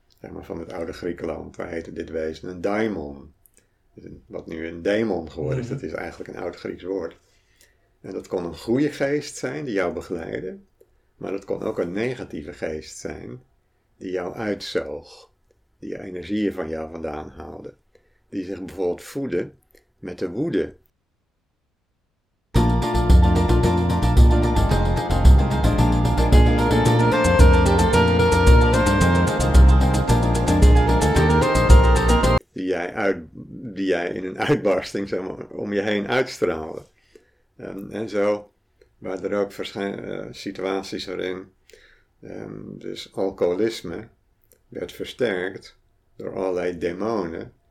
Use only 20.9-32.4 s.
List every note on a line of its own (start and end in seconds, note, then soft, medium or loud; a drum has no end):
22.54 22.78 A#1 loud
22.54 23.06 A#2 medium
22.54 22.71 A3 medium
22.54 22.71 D4 soft
22.54 22.72 F4 medium
22.54 22.80 A#4 medium
22.54 22.81 D5 medium
22.54 22.81 F5 medium
22.54 22.81 A5 medium
22.54 pandeiro medium
22.54 surdo soft
22.69 pandeiro soft
22.82 23.08 A3 medium
22.82 23.08 D4 soft
22.82 23.08 F4 medium
22.82 22.91 A#4 medium
22.82 22.91 D5 medium
22.82 22.91 F5 medium
22.82 22.92 A5 medium
22.82 pandeiro medium
22.94 23.06 A#1 medium
22.94 23.22 D5 soft
22.94 23.21 F5 soft
22.94 23.21 A5 soft
22.94 pandeiro medium
22.94 surdo soft
23.09 23.44 F2 medium
23.09 23.61 F2 soft
23.09 pandeiro medium
23.09 surdo medium
23.22 23.46 A3 medium
23.22 23.46 D4 medium
23.22 23.46 F4 medium
23.22 23.35 D5 soft
23.22 23.35 F5 soft
23.22 23.35 A5 soft
23.22 pandeiro soft
23.35 23.48 A#4 medium
23.35 23.48 D5 medium
23.35 23.48 F5 medium
23.35 23.47 A5 medium
23.35 pandeiro medium
23.48 23.61 A#1 medium
23.48 23.58 A3 medium
23.48 23.58 D4 medium
23.48 23.59 F4 medium
23.48 23.63 D5 soft
23.48 23.62 F5 soft
23.48 23.61 A5 soft
23.48 pandeiro medium
23.48 surdo soft
23.63 23.98 F2 medium
23.63 24.15 A#2 soft
23.63 23.80 A3 medium
23.63 23.80 D4 soft
23.63 23.80 F4 medium
23.63 23.88 A#4 medium
23.63 23.89 D5 medium
23.63 23.89 F5 medium
23.63 23.90 A5 medium
23.63 pandeiro medium
23.63 surdo medium
23.77 pandeiro soft
23.89 24.26 A3 soft
23.89 24.26 D4 medium
23.89 24.26 F4 medium
23.89 24.01 A#4 soft
23.89 24.02 D5 medium
23.89 24.02 F5 soft
23.89 24.02 A5 medium
23.89 pandeiro medium
24.02 24.14 A#1 medium
24.02 24.12 A#4 medium
24.02 24.12 D5 medium
24.02 24.12 F5 medium
24.02 24.13 A5 medium
24.02 pandeiro medium
24.02 surdo soft
24.17 24.68 F2 medium
24.17 24.51 A#2 medium
24.17 pandeiro medium
24.17 surdo medium
24.30 24.53 A3 medium
24.30 24.54 D4 medium
24.30 24.54 F4 medium
24.30 24.42 D5 soft
24.30 24.43 F5 soft
24.30 24.43 A5 soft
24.30 pandeiro soft
24.42 24.55 A#4 soft
24.42 24.56 D5 medium
24.42 24.55 F5 medium
24.42 24.54 A5 medium
24.42 pandeiro soft
24.55 24.68 G1 medium
24.55 24.93 D#3 medium
24.55 24.93 G#3 medium
24.55 24.93 C4 medium
24.55 24.70 D5 soft
24.55 24.69 F5 soft
24.55 24.69 A5 soft
24.55 pandeiro medium
24.55 surdo soft
24.69 24.94 F1 medium
24.69 25.22 F2 medium
24.69 24.95 D#4 medium
24.69 24.95 G#4 medium
24.69 24.96 C5 medium
24.69 24.96 F5 medium
24.69 pandeiro medium
24.69 surdo medium
24.85 pandeiro soft
24.96 25.06 D#4 medium
24.96 25.06 G#4 medium
24.96 25.06 C5 medium
24.96 25.07 F5 medium
24.96 pandeiro medium
25.10 25.22 F1 medium
25.10 25.33 D#3 medium
25.10 25.33 G#3 medium
25.10 25.34 C4 medium
25.10 25.37 G#4 soft
25.10 25.37 C5 soft
25.10 25.36 F5 soft
25.10 pandeiro medium
25.10 surdo soft
25.24 25.59 C2 medium
25.24 25.76 C3 soft
25.24 pandeiro medium
25.24 surdo loud
25.38 25.61 D#3 medium
25.38 25.61 G#3 medium
25.38 25.61 C4 medium
25.38 25.50 G#4 soft
25.38 25.50 C5 soft
25.38 25.50 F5 soft
25.38 pandeiro soft
25.50 25.63 D#4 medium
25.50 25.64 G#4 medium
25.50 25.63 C5 medium
25.50 25.62 F5 medium
25.50 pandeiro medium
25.63 25.75 A1 medium
25.63 26.14 F3 medium
25.63 26.14 G#3 medium
25.63 26.14 D4 medium
25.63 25.78 G#4 soft
25.63 25.77 C5 soft
25.63 25.77 F5 soft
25.63 pandeiro medium
25.63 surdo soft
25.78 26.12 A#1 medium
25.78 26.30 A#2 medium
25.78 26.03 D4 medium
25.78 26.04 A#4 medium
25.78 26.05 F5 medium
25.78 26.05 G#5 medium
25.78 pandeiro medium
25.78 surdo medium
25.92 pandeiro soft
26.04 26.17 D4 soft
26.04 26.17 A#4 medium
26.04 26.17 F5 medium
26.04 26.18 G#5 medium
26.04 pandeiro medium
26.04 surdo soft
26.17 26.29 A#1 medium
26.17 26.41 F3 medium
26.17 26.41 G#3 medium
26.17 26.41 D4 medium
26.17 26.27 D4 medium
26.17 26.28 A#4 medium
26.17 26.28 F5 medium
26.17 26.28 G#5 medium
26.17 pandeiro medium
26.17 surdo soft
26.32 26.83 F2 soft
26.32 26.66 A#2 medium
26.32 26.60 G#4 medium
26.32 pandeiro medium
26.32 surdo medium
26.45 26.68 F3 medium
26.45 26.68 G#3 medium
26.45 26.68 D4 medium
26.45 26.57 A#4 soft
26.45 26.58 F5 soft
26.45 26.58 G#5 soft
26.45 pandeiro soft
26.58 26.71 D4 medium
26.58 26.71 A#4 medium
26.58 26.71 F5 medium
26.58 26.70 G#5 medium
26.58 pandeiro medium
26.70 26.83 A#2 medium
26.70 26.98 F3 medium
26.70 26.98 A3 medium
26.70 26.98 D4 medium
26.70 27.02 A4 medium
26.70 26.84 A#4 soft
26.70 26.85 F5 soft
26.70 26.84 G#5 soft
26.70 pandeiro medium
26.70 surdo soft
26.85 27.37 A#2 medium
26.85 27.09 A#2 medium
26.85 27.11 A#4 medium
26.85 27.11 D5 medium
26.85 27.12 F5 medium
26.85 27.12 A5 medium
26.85 pandeiro medium
26.85 maracas medium
26.85 surdo medium
26.99 27.35 F3 medium
26.99 27.35 A3 medium
26.99 27.36 D4 medium
26.99 27.14 A#4 medium
26.99 pandeiro soft
26.99 maracas soft
27.12 27.21 A#4 medium
27.12 27.41 C5 medium
27.12 27.22 D5 medium
27.12 27.22 F5 medium
27.12 27.22 A5 medium
27.12 pandeiro medium
27.24 27.37 F2 medium
27.24 27.53 D5 soft
27.24 27.52 F5 soft
27.24 27.51 A5 soft
27.24 pandeiro medium
27.24 maracas medium
27.24 surdo soft
27.39 27.91 F2 soft
27.39 27.85 F2 medium
27.39 27.75 F3 soft
27.39 27.76 A3 soft
27.39 27.76 D4 soft
27.39 27.64 A#4 medium
27.39 pandeiro medium
27.39 maracas medium
27.39 surdo loud
27.53 27.65 D5 soft
27.53 27.66 F5 soft
27.53 27.66 A5 soft
27.53 pandeiro soft
27.53 maracas soft
27.65 27.79 G4 medium
27.65 27.78 A#4 medium
27.65 27.79 D5 medium
27.65 27.79 F5 medium
27.65 27.77 A5 medium
27.65 pandeiro medium
27.65 maracas medium
27.78 27.89 F3 medium
27.78 27.89 A3 medium
27.78 27.89 D4 medium
27.78 27.92 A4 medium
27.78 27.93 D5 soft
27.78 27.92 F5 soft
27.78 27.92 A5 soft
27.78 pandeiro medium
27.78 maracas medium
27.78 surdo soft
27.93 28.28 F2 medium
27.93 28.45 A#2 soft
27.93 28.30 F3 soft
27.93 28.30 A3 medium
27.93 28.30 D4 medium
27.93 28.18 A#4 medium
27.93 28.19 D5 medium
27.93 28.19 F5 medium
27.93 28.20 A5 medium
27.93 pandeiro medium
27.93 maracas medium
27.93 surdo medium
28.07 pandeiro soft
28.07 maracas soft
28.19 28.31 A#4 medium
28.19 28.75 A#4 medium
28.19 28.31 D5 medium
28.19 28.32 F5 medium
28.19 28.32 A5 medium
28.19 pandeiro medium
28.32 28.44 F2 medium
28.32 28.69 F3 medium
28.32 28.70 D4 medium
28.32 28.42 A#4 medium
28.32 28.42 D5 medium
28.32 28.42 F5 medium
28.32 28.43 A5 medium
28.32 pandeiro medium
28.32 maracas medium
28.32 surdo soft
28.47 28.99 F2 medium
28.47 28.81 A#2 medium
28.47 pandeiro medium
28.47 maracas medium
28.47 surdo medium
28.60 28.72 D5 soft
28.60 28.73 F5 soft
28.60 28.73 A5 soft
28.60 pandeiro soft
28.60 maracas soft
28.73 28.98 F3 medium
28.73 28.98 A3 medium
28.73 28.99 D4 medium
28.73 28.86 A#4 medium
28.73 29.27 C5 medium
28.73 28.86 D5 medium
28.73 28.86 F5 medium
28.73 28.85 A5 medium
28.73 pandeiro medium
28.73 maracas medium
28.86 28.98 G2 medium
28.86 29.00 D5 soft
28.86 29.00 F5 soft
28.86 28.99 A5 soft
28.86 pandeiro medium
28.86 maracas medium
28.86 surdo soft
29.00 29.23 F2 loud
29.00 29.52 F2 medium
29.00 29.10 D#3 medium
29.00 29.10 G#3 medium
29.00 29.10 C4 medium
29.00 29.26 D#4 medium
29.00 29.26 G#4 medium
29.00 29.27 C5 medium
29.00 29.27 F5 medium
29.00 pandeiro medium
29.00 maracas medium
29.00 surdo soft
29.15 29.37 D#3 medium
29.15 29.37 G#3 medium
29.15 29.38 C4 medium
29.15 pandeiro soft
29.15 maracas soft
29.27 29.36 D#4 medium
29.27 29.37 G#4 medium
29.27 29.37 C5 medium
29.27 29.37 F5 medium
29.27 pandeiro medium
29.27 maracas medium
29.39 29.52 C2 medium
29.39 29.77 D#3 medium
29.39 29.77 G#3 medium
29.39 29.77 C4 medium
29.39 29.67 G#4 soft
29.39 29.67 C5 soft
29.39 29.66 F5 soft
29.39 pandeiro medium
29.39 maracas medium
29.39 surdo soft
29.54 30.00 C2 loud
29.54 30.06 C3 soft
29.54 pandeiro medium
29.54 maracas medium
29.54 surdo medium
29.68 29.80 G#4 soft
29.68 29.81 C5 soft
29.68 29.81 F5 soft
29.68 pandeiro soft
29.68 maracas soft
29.80 29.99 D#3 medium
29.80 29.99 G#3 soft
29.80 29.99 C4 medium
29.80 29.93 D#4 medium
29.80 29.94 G#4 medium
29.80 29.93 C5 medium
29.80 29.92 F5 medium
29.80 pandeiro medium
29.93 30.08 G#4 soft
29.93 30.07 C5 soft
29.93 30.06 F5 soft
29.93 pandeiro medium
29.93 maracas medium
29.93 surdo soft
30.07 30.43 A#1 medium
30.07 30.59 A#2 medium
30.07 30.17 F3 medium
30.07 30.18 G#3 medium
30.07 30.32 D4 medium
30.07 30.18 D4 medium
30.07 30.33 A#4 medium
30.07 30.34 F5 medium
30.07 30.35 G#5 medium
30.07 pandeiro medium
30.07 maracas medium
30.07 surdo soft
30.21 30.44 F3 medium
30.21 30.44 G#3 medium
30.21 30.45 D4 medium
30.21 pandeiro soft
30.21 maracas soft
30.33 30.45 D4 medium
30.33 30.46 A#4 medium
30.33 30.46 F5 medium
30.33 30.47 G#5 medium
30.33 pandeiro medium
30.33 maracas medium
30.46 30.59 F2 medium
30.46 30.84 F3 medium
30.46 30.84 G#3 medium
30.46 30.57 D4 medium
30.46 30.85 D4 medium
30.46 30.57 A#4 medium
30.46 30.57 F5 medium
30.46 30.57 G#5 medium
30.46 pandeiro medium
30.46 maracas medium
30.46 surdo soft
30.62 30.96 A#1 medium
30.62 31.13 F2 medium
30.62 30.89 G#4 medium
30.62 pandeiro medium
30.62 maracas medium
30.62 surdo medium
30.75 30.87 A#4 soft
30.75 30.88 F5 soft
30.75 30.88 G#5 medium
30.75 pandeiro soft
30.75 maracas soft
30.87 31.13 F3 medium
30.87 31.13 G#3 medium
30.87 31.01 D4 soft
30.87 31.14 D4 medium
30.87 31.02 A#4 medium
30.87 31.01 A#4 medium
30.87 31.00 F5 medium
30.87 30.99 G#5 medium
30.87 pandeiro medium
31.00 31.13 D2 medium
31.00 31.31 A4 medium
31.00 31.15 A#4 soft
31.00 31.14 F5 soft
31.00 31.14 G#5 soft
31.00 pandeiro medium
31.00 maracas medium
31.00 surdo soft
31.15 31.39 D#2 loud
31.15 31.67 D#3 medium
31.15 31.25 A#3 medium
31.15 31.25 C4 medium
31.15 31.40 D#4 medium
31.15 31.40 G4 medium
31.15 31.26 G4 medium
31.15 31.41 C5 medium
31.15 31.41 D#5 medium
31.15 pandeiro medium
31.15 maracas medium
31.15 surdo medium
31.29 31.65 A#3 medium
31.29 31.66 C4 medium
31.29 31.66 G4 medium
31.29 31.43 A#4 medium
31.29 pandeiro soft
31.29 maracas soft
31.41 31.51 D#4 medium
31.41 31.51 G4 medium
31.41 31.69 C5 medium
31.41 31.52 C5 medium
31.41 31.52 D#5 medium
31.41 pandeiro medium
31.41 maracas medium
31.54 31.67 A#1 medium
31.54 31.82 G4 soft
31.54 31.81 C5 soft
31.54 31.81 D#5 soft
31.54 pandeiro medium
31.54 maracas medium
31.54 surdo soft
31.69 32.15 A#1 medium
31.69 32.21 A#2 soft
31.69 31.95 A#3 soft
31.69 31.95 C4 soft
31.69 31.95 G4 soft
31.69 31.97 A#4 medium
31.69 pandeiro medium
31.69 maracas medium
31.69 surdo loud
31.83 31.95 G4 soft
31.83 31.95 C5 soft
31.83 31.96 D#5 soft
31.83 pandeiro soft
31.83 maracas soft
31.95 32.08 D#4 medium
31.95 32.09 G4 medium
31.95 32.09 A4 medium
31.95 32.08 C5 medium
31.95 32.07 D#5 medium
31.95 pandeiro medium
31.95 maracas medium
32.08 32.18 A#3 medium
32.08 32.19 C4 medium
32.08 32.19 G4 medium
32.08 32.22 G4 soft
32.08 32.22 A#4 medium
32.08 32.22 C5 soft
32.08 32.21 D#5 soft
32.08 pandeiro medium
32.08 maracas medium
32.08 surdo soft
32.23 32.38 A#1 medium
32.23 32.38 D#3 medium
32.23 32.38 A#3 medium
32.23 32.38 C4 medium
32.23 32.38 D#4 medium
32.23 32.38 G4 medium
32.23 32.38 C5 medium
32.23 32.38 D#5 medium
32.23 pandeiro medium
32.23 maracas medium
32.23 surdo medium